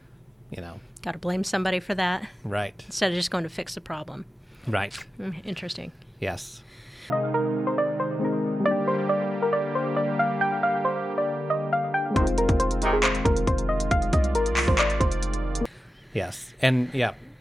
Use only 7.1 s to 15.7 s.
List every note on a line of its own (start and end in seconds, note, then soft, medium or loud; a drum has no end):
7.10 8.62 C3 medium
7.10 8.62 D#3 medium
7.10 8.15 G#3 medium
7.10 8.62 G#3 medium
7.10 8.17 C4 medium
7.10 8.19 D#4 medium
7.10 8.62 D#4 medium
7.10 8.21 G#4 medium
7.10 7.33 D#5 medium
7.34 7.65 A#4 medium
7.67 7.77 C5 medium
7.78 7.98 D5 medium
8.00 8.62 C5 medium
8.19 8.64 G#3 medium
8.19 8.65 C4 medium
8.19 8.66 D#4 soft
8.25 8.67 A#4 medium
8.60 12.09 G3 medium
8.60 12.11 A#3 medium
8.66 12.12 D3 medium
8.66 12.12 G3 medium
8.66 12.12 A#3 medium
8.66 12.13 D4 medium
8.66 12.12 G4 medium
8.66 8.86 D5 loud
8.71 12.15 G4 medium
8.88 9.08 C5 medium
9.09 9.40 D5 medium
9.42 9.53 A#4 medium
9.53 9.73 D5 medium
9.75 9.96 C5 medium
9.97 10.17 D5 medium
10.19 10.40 F5 medium
10.41 10.61 G5 loud
10.63 10.83 F5 medium
10.85 11.16 C5 medium
11.18 11.49 D5 medium
11.50 11.71 D#5 medium
11.73 11.93 F5 medium
11.94 12.14 G5 medium
12.11 15.60 G#3 medium
12.11 15.61 C4 medium
12.16 12.48 F1 loud
12.16 12.25 G#2 medium
12.16 12.25 C3 medium
12.16 12.25 D#3 loud
12.16 15.65 D#3 medium
12.16 15.63 G#3 medium
12.16 13.90 C4 medium
12.16 15.63 D#4 medium
12.16 15.63 F4 medium
12.16 12.37 C5 loud
12.16 kick loud
12.16 closed hi-hat medium
12.21 15.65 F4 medium
12.27 closed hi-hat medium
12.38 12.58 A#4 medium
12.38 closed hi-hat medium
12.49 13.22 F1 loud
12.49 kick loud
12.49 closed hi-hat medium
12.60 12.91 C5 medium
12.60 closed hi-hat medium
12.71 closed hi-hat medium
12.82 12.96 G#2 loud
12.82 12.96 C3 loud
12.82 12.96 D#3 loud
12.82 closed hi-hat medium
12.93 13.03 G#4 medium
13.03 13.24 C5 medium
13.03 clap loud
13.03 closed hi-hat medium
13.15 closed hi-hat soft
13.25 13.46 F1 loud
13.25 13.46 A#4 medium
13.25 kick loud
13.25 closed hi-hat medium
13.37 closed hi-hat medium
13.47 13.89 F1 loud
13.47 13.68 C5 medium
13.47 kick loud
13.47 closed hi-hat medium
13.58 closed hi-hat medium
13.69 13.89 D#5 medium
13.80 closed hi-hat medium
13.91 14.12 F1 loud
13.91 15.65 D5 medium
13.91 14.12 F5 loud
13.91 kick loud
13.91 closed hi-hat medium
14.02 closed hi-hat medium
14.13 14.36 C2 loud
14.13 14.34 D#5 medium
14.13 kick medium
14.13 closed hi-hat medium
14.24 closed hi-hat medium
14.35 14.53 G#1 loud
14.35 14.66 A#4 medium
14.35 closed hi-hat medium
14.46 closed hi-hat medium
14.51 14.67 C2 loud
14.57 clap medium
14.57 open hi-hat medium
14.68 14.99 G#1 loud
14.68 14.78 C5 medium
14.68 kick loud
14.79 14.99 D5 medium
14.79 clap loud
14.79 closed hi-hat medium
14.90 closed hi-hat soft
15.00 15.64 F1 loud
15.00 15.62 C5 medium
15.00 kick medium
15.00 closed hi-hat medium
15.12 closed hi-hat medium
15.23 closed hi-hat medium
15.34 closed hi-hat medium
15.55 closed hi-hat medium
15.61 15.65 A#3 medium